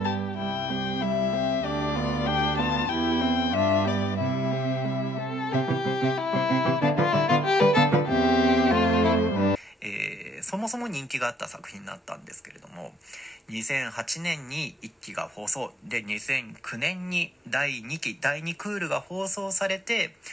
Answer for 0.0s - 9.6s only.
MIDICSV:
0, 0, Header, 1, 5, 480
1, 0, Start_track
1, 0, Key_signature, 0, "major"
1, 0, Tempo, 634921
1, 283, Time_signature, 2, 2, 24, 8
1, 2675, Tempo, 662252
1, 4595, Tempo, 634921
1, 7141, End_track
2, 0, Start_track
2, 0, Title_t, "Violin"
2, 0, Program_c, 0, 40
2, 34, Note_on_c, 0, 81, 53
2, 95, Note_off_c, 0, 81, 0
2, 280, Note_on_c, 0, 79, 51
2, 772, Note_on_c, 0, 76, 62
2, 783, Note_off_c, 0, 79, 0
2, 1242, Note_on_c, 0, 74, 65
2, 1253, Note_off_c, 0, 76, 0
2, 1711, Note_on_c, 0, 79, 77
2, 1722, Note_off_c, 0, 74, 0
2, 1940, Note_off_c, 0, 79, 0
2, 1945, Note_on_c, 0, 81, 77
2, 2183, Note_on_c, 0, 79, 66
2, 2194, Note_off_c, 0, 81, 0
2, 2673, Note_on_c, 0, 76, 73
2, 2684, Note_off_c, 0, 79, 0
2, 2916, Note_on_c, 0, 74, 53
2, 2927, Note_off_c, 0, 76, 0
2, 3147, Note_off_c, 0, 74, 0
2, 3152, Note_on_c, 0, 76, 48
2, 3867, Note_off_c, 0, 76, 0
2, 4121, Note_on_c, 0, 76, 58
2, 4168, Note_off_c, 0, 76, 0
2, 4243, Note_on_c, 0, 67, 38
2, 4290, Note_off_c, 0, 67, 0
2, 4359, Note_on_c, 0, 72, 46
2, 4406, Note_off_c, 0, 72, 0
2, 4486, Note_on_c, 0, 76, 57
2, 4531, Note_off_c, 0, 76, 0
2, 4719, Note_on_c, 0, 72, 48
2, 4766, Note_off_c, 0, 72, 0
2, 4836, Note_on_c, 0, 76, 72
2, 4884, Note_off_c, 0, 76, 0
2, 4950, Note_on_c, 0, 67, 46
2, 4999, Note_off_c, 0, 67, 0
2, 5076, Note_on_c, 0, 77, 74
2, 5124, Note_off_c, 0, 77, 0
2, 5193, Note_on_c, 0, 71, 51
2, 5241, Note_off_c, 0, 71, 0
2, 5312, Note_on_c, 0, 74, 59
2, 5360, Note_off_c, 0, 74, 0
2, 5435, Note_on_c, 0, 77, 79
2, 5482, Note_off_c, 0, 77, 0
2, 5668, Note_on_c, 0, 74, 54
2, 5716, Note_off_c, 0, 74, 0
2, 5787, Note_on_c, 0, 77, 76
2, 5835, Note_off_c, 0, 77, 0
2, 5916, Note_on_c, 0, 71, 58
2, 5962, Note_off_c, 0, 71, 0
2, 6031, Note_on_c, 0, 76, 65
2, 6506, Note_on_c, 0, 72, 67
2, 6517, Note_off_c, 0, 76, 0
2, 6988, Note_on_c, 0, 71, 58
2, 6999, Note_off_c, 0, 72, 0
2, 7141, Note_off_c, 0, 71, 0
2, 7141, End_track
3, 0, Start_track
3, 0, Title_t, "Violin"
3, 0, Program_c, 1, 40
3, 36, Note_on_c, 1, 67, 38
3, 278, Note_off_c, 1, 67, 0
3, 283, Note_on_c, 1, 64, 38
3, 523, Note_on_c, 1, 67, 34
3, 535, Note_off_c, 1, 64, 0
3, 761, Note_on_c, 1, 64, 37
3, 772, Note_off_c, 1, 67, 0
3, 1008, Note_on_c, 1, 67, 39
3, 1019, Note_off_c, 1, 64, 0
3, 1231, Note_off_c, 1, 67, 0
3, 1236, Note_on_c, 1, 67, 42
3, 1482, Note_on_c, 1, 65, 43
3, 1493, Note_off_c, 1, 67, 0
3, 1713, Note_on_c, 1, 67, 50
3, 1724, Note_off_c, 1, 65, 0
3, 1956, Note_on_c, 1, 65, 48
3, 1967, Note_off_c, 1, 67, 0
3, 2189, Note_off_c, 1, 65, 0
3, 2193, Note_on_c, 1, 67, 51
3, 2428, Note_on_c, 1, 64, 45
3, 2439, Note_off_c, 1, 67, 0
3, 2657, Note_off_c, 1, 64, 0
3, 2661, Note_on_c, 1, 65, 46
3, 2897, Note_on_c, 1, 67, 39
3, 2908, Note_off_c, 1, 65, 0
3, 3134, Note_off_c, 1, 67, 0
3, 3138, Note_on_c, 1, 64, 35
3, 3380, Note_on_c, 1, 67, 30
3, 3391, Note_off_c, 1, 64, 0
3, 3631, Note_on_c, 1, 64, 34
3, 3642, Note_off_c, 1, 67, 0
3, 3866, Note_off_c, 1, 64, 0
3, 3870, Note_on_c, 1, 69, 52
3, 4113, Note_on_c, 1, 67, 64
3, 4124, Note_off_c, 1, 69, 0
3, 4586, Note_on_c, 1, 64, 79
3, 4597, Note_off_c, 1, 67, 0
3, 5065, Note_off_c, 1, 64, 0
3, 5069, Note_on_c, 1, 62, 81
3, 5118, Note_off_c, 1, 62, 0
3, 5194, Note_on_c, 1, 65, 77
3, 5305, Note_on_c, 1, 64, 85
3, 5316, Note_off_c, 1, 65, 0
3, 5422, Note_off_c, 1, 64, 0
3, 5427, Note_on_c, 1, 65, 77
3, 5475, Note_off_c, 1, 65, 0
3, 5543, Note_on_c, 1, 67, 93
3, 5661, Note_on_c, 1, 71, 87
3, 5672, Note_off_c, 1, 67, 0
3, 5765, Note_off_c, 1, 71, 0
3, 5769, Note_on_c, 1, 69, 97
3, 5830, Note_off_c, 1, 69, 0
3, 6023, Note_on_c, 1, 67, 82
3, 6502, Note_on_c, 1, 65, 86
3, 6514, Note_off_c, 1, 67, 0
3, 6745, Note_off_c, 1, 65, 0
3, 6754, Note_on_c, 1, 64, 77
3, 6814, Note_off_c, 1, 64, 0
3, 6986, Note_on_c, 1, 62, 69
3, 7141, Note_off_c, 1, 62, 0
3, 7141, End_track
4, 0, Start_track
4, 0, Title_t, "Viola"
4, 0, Program_c, 2, 41
4, 0, Note_on_c, 2, 59, 43
4, 125, Note_off_c, 2, 59, 0
4, 287, Note_on_c, 2, 55, 36
4, 528, Note_on_c, 2, 60, 32
4, 539, Note_off_c, 2, 55, 0
4, 776, Note_on_c, 2, 55, 35
4, 788, Note_off_c, 2, 60, 0
4, 1007, Note_on_c, 2, 60, 35
4, 1018, Note_off_c, 2, 55, 0
4, 1243, Note_off_c, 2, 60, 0
4, 1249, Note_on_c, 2, 62, 43
4, 1479, Note_on_c, 2, 59, 43
4, 1491, Note_off_c, 2, 62, 0
4, 1723, Note_on_c, 2, 62, 48
4, 1734, Note_off_c, 2, 59, 0
4, 1957, Note_on_c, 2, 59, 45
4, 1969, Note_off_c, 2, 62, 0
4, 2190, Note_off_c, 2, 59, 0
4, 2194, Note_on_c, 2, 64, 48
4, 2432, Note_on_c, 2, 60, 43
4, 2444, Note_off_c, 2, 64, 0
4, 2673, Note_off_c, 2, 60, 0
4, 2678, Note_on_c, 2, 62, 44
4, 2910, Note_on_c, 2, 59, 39
4, 2921, Note_off_c, 2, 62, 0
4, 3146, Note_off_c, 2, 59, 0
4, 3150, Note_on_c, 2, 55, 34
4, 3391, Note_on_c, 2, 60, 30
4, 3402, Note_off_c, 2, 55, 0
4, 3628, Note_on_c, 2, 55, 33
4, 3639, Note_off_c, 2, 60, 0
4, 3867, Note_on_c, 2, 60, 29
4, 3878, Note_off_c, 2, 55, 0
4, 4108, Note_off_c, 2, 60, 0
4, 4112, Note_on_c, 2, 60, 55
4, 4161, Note_off_c, 2, 60, 0
4, 4227, Note_on_c, 2, 52, 41
4, 4277, Note_off_c, 2, 52, 0
4, 4347, Note_on_c, 2, 55, 41
4, 4397, Note_off_c, 2, 55, 0
4, 4467, Note_on_c, 2, 60, 64
4, 4516, Note_off_c, 2, 60, 0
4, 4703, Note_on_c, 2, 55, 50
4, 4753, Note_off_c, 2, 55, 0
4, 4828, Note_on_c, 2, 60, 59
4, 4877, Note_off_c, 2, 60, 0
4, 4947, Note_on_c, 2, 52, 51
4, 4996, Note_off_c, 2, 52, 0
4, 5074, Note_on_c, 2, 59, 64
4, 5122, Note_off_c, 2, 59, 0
4, 5194, Note_on_c, 2, 53, 48
4, 5242, Note_off_c, 2, 53, 0
4, 5307, Note_on_c, 2, 55, 49
4, 5356, Note_off_c, 2, 55, 0
4, 5430, Note_on_c, 2, 59, 78
4, 5478, Note_off_c, 2, 59, 0
4, 5668, Note_on_c, 2, 55, 65
4, 5715, Note_off_c, 2, 55, 0
4, 5783, Note_on_c, 2, 59, 78
4, 5831, Note_off_c, 2, 59, 0
4, 5906, Note_on_c, 2, 53, 59
4, 5954, Note_off_c, 2, 53, 0
4, 6022, Note_on_c, 2, 60, 64
4, 6505, Note_on_c, 2, 57, 62
4, 6516, Note_off_c, 2, 60, 0
4, 6985, Note_off_c, 2, 57, 0
4, 6990, Note_on_c, 2, 55, 55
4, 7141, Note_off_c, 2, 55, 0
4, 7141, End_track
5, 0, Start_track
5, 0, Title_t, "Cello"
5, 0, Program_c, 3, 42
5, 0, Note_on_c, 3, 43, 42
5, 114, Note_off_c, 3, 43, 0
5, 283, Note_on_c, 3, 36, 40
5, 1211, Note_off_c, 3, 36, 0
5, 1244, Note_on_c, 3, 38, 55
5, 2171, Note_off_c, 3, 38, 0
5, 2195, Note_on_c, 3, 40, 56
5, 2681, Note_on_c, 3, 43, 52
5, 2691, Note_off_c, 3, 40, 0
5, 3158, Note_on_c, 3, 48, 42
5, 3169, Note_off_c, 3, 43, 0
5, 3975, Note_off_c, 3, 48, 0
5, 4123, Note_on_c, 3, 48, 63
5, 4170, Note_off_c, 3, 48, 0
5, 4241, Note_on_c, 3, 48, 41
5, 4288, Note_off_c, 3, 48, 0
5, 4353, Note_on_c, 3, 48, 47
5, 4401, Note_off_c, 3, 48, 0
5, 4476, Note_on_c, 3, 48, 63
5, 4522, Note_off_c, 3, 48, 0
5, 4716, Note_on_c, 3, 48, 47
5, 4764, Note_off_c, 3, 48, 0
5, 4832, Note_on_c, 3, 48, 71
5, 4880, Note_off_c, 3, 48, 0
5, 4958, Note_on_c, 3, 48, 53
5, 5005, Note_off_c, 3, 48, 0
5, 5075, Note_on_c, 3, 50, 73
5, 5123, Note_off_c, 3, 50, 0
5, 5196, Note_on_c, 3, 50, 54
5, 5243, Note_off_c, 3, 50, 0
5, 5318, Note_on_c, 3, 50, 54
5, 5365, Note_off_c, 3, 50, 0
5, 5438, Note_on_c, 3, 50, 73
5, 5485, Note_off_c, 3, 50, 0
5, 5675, Note_on_c, 3, 50, 52
5, 5721, Note_off_c, 3, 50, 0
5, 5791, Note_on_c, 3, 50, 78
5, 5838, Note_off_c, 3, 50, 0
5, 5909, Note_on_c, 3, 50, 59
5, 5956, Note_off_c, 3, 50, 0
5, 6031, Note_on_c, 3, 40, 68
5, 6505, Note_on_c, 3, 41, 62
5, 6517, Note_off_c, 3, 40, 0
5, 6991, Note_off_c, 3, 41, 0
5, 6994, Note_on_c, 3, 43, 61
5, 7141, Note_off_c, 3, 43, 0
5, 7141, End_track
0, 0, End_of_file